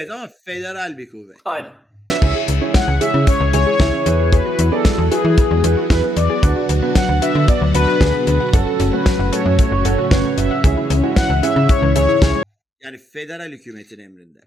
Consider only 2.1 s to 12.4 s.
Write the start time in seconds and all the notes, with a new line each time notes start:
Already playing: E5
2.22 C#2 C#3 E3 G#3 E4 G#4 C#5 G#5, kick, crash
2.35 G#4
2.48 C#2 E4, closed hi-hat
2.61 C#4 E4 G#4 C#5
2.74 G#3 F#5, kick, snare, closed hi-hat
2.88 C#2 G#5
3.01 E4 G#4 C#5 E5, closed hi-hat
3.14 C#3 E4
3.27 C#4 C#5, kick, closed hi-hat
3.40 C#2 G#3
3.53 C#2 E4 G#4 C#5 G#5, closed hi-hat
3.67 G#4
3.80 C#2 E4 G#4 E5, kick, snare, closed hi-hat
3.93 C#4
4.06 E2 F#3 B3 E4 F#4 G#4 B4, closed hi-hat
4.19 G#4
4.32 G#4 B4, kick, closed hi-hat
4.46 F#4
4.59 E2 E4, closed hi-hat
4.72 B3 E4 G#4 A4 D5
4.85 G#3, kick, snare, closed hi-hat
4.98 E2 G#4
5.11 E4 F#4 G#4 B4, closed hi-hat
5.25 E3 E4
5.38 B3, kick, closed hi-hat
5.51 E2 G#3
5.64 E2 E4 G#4 B4, closed hi-hat
5.77 F#4
5.90 E2 E4 G#4 B4, kick, snare, closed hi-hat
6.04 B3
6.17 E2 D5, closed hi-hat
6.30 G#4
6.43 D2 B2 D3 D4 F#4 B4 F#5, kick, closed hi-hat
6.56 F#4
6.69 D2 D4, closed hi-hat
6.82 B3 D4 F#4 B4
6.95 F#3 F#5, kick, snare, closed hi-hat
7.09 D2 F#5
7.22 D4 F#4 B4 E5, closed hi-hat
7.35 D3 D4
7.48 B3 D5, kick, closed hi-hat
7.61 D2 F#3
7.75 D2 D4 F#4 B4 F#5, closed hi-hat
7.88 F#4
8.01 D2 D4 F#4 G#4, kick, snare, closed hi-hat
8.14 B3
8.27 D2, closed hi-hat
8.40 F#5
8.53 F#1 A2 C#3 C#4 F#4 A4 F#5, kick, closed hi-hat
8.67 F#4
8.80 F#1 C#4, closed hi-hat
8.93 A3 C#4 F#4 B4
9.06 F#3, kick, snare, closed hi-hat
9.19 F#1 F#5
9.32 C#4 F#4 A4 C#5, closed hi-hat
9.46 F#2 C#4
9.59 A3, kick, closed hi-hat
9.72 F#1 F#3
9.85 F#1 C#4 F#4 A4 F#5, closed hi-hat
9.98 F#4
10.11 F#1 C#4 F#4 B4 C#5, kick, snare, closed hi-hat
10.25 A3
10.38 F#1 E5, closed hi-hat
10.51 F#5
10.64 C#2 G#2 E3 C#4 E4 G#4 E5, kick, closed hi-hat
10.77 E4
10.90 C#2 C#4, closed hi-hat
11.04 G#3 C#4 E4 F#4
11.16 E3 F#5, kick, snare, closed hi-hat
11.30 C#2 E5
11.43 C#4 E4 G#4 E5, closed hi-hat
11.56 C#3 C#4
11.69 G#3 C#5, kick, closed hi-hat
11.82 C#2 E3
11.96 C#2 C#4 E4 G#4 C#5 E5, closed hi-hat
12.09 E4
12.22 C#2 C#4 E4 G#4, kick, snare, closed hi-hat
12.35 G#3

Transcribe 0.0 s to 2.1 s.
Evet ama federal bir kuvvet. Aynen.